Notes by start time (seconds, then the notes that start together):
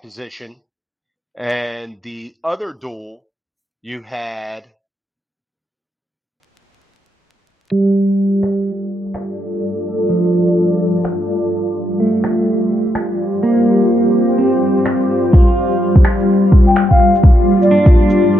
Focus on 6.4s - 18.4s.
7.71 G3
7.92 F4
8.00 D5
8.10 shaker
8.18 A4
8.43 finger snap
8.58 shaker
9.06 shaker
9.14 finger snap
9.29 shaker
9.53 shaker
10.01 shaker
10.09 F3
10.25 shaker
10.48 shaker
10.96 shaker
11.05 finger snap
11.20 shaker
11.28 G4
11.44 shaker
11.91 shaker
12.00 A3
12.24 C5, finger snap
12.39 shaker
12.87 shaker
12.95 finger snap
13.11 shaker
13.34 shaker
13.43 A#3
13.82 shaker
14.06 shaker
14.30 shaker
14.38 C4
14.77 shaker
14.86 finger snap
15.01 shaker
15.25 shaker
15.33 F4, kick
15.72 shaker
15.80 A#3
15.96 kick
16.03 D5, finger snap
16.19 shaker
16.52 kick
16.67 G5, shaker
16.76 finger snap
16.90 F5, kick, shaker
17.15 shaker
17.23 kick
17.62 D5, shaker
17.71 D4
17.86 kick, shaker
18.10 shaker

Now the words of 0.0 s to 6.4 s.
position, and the other duel you had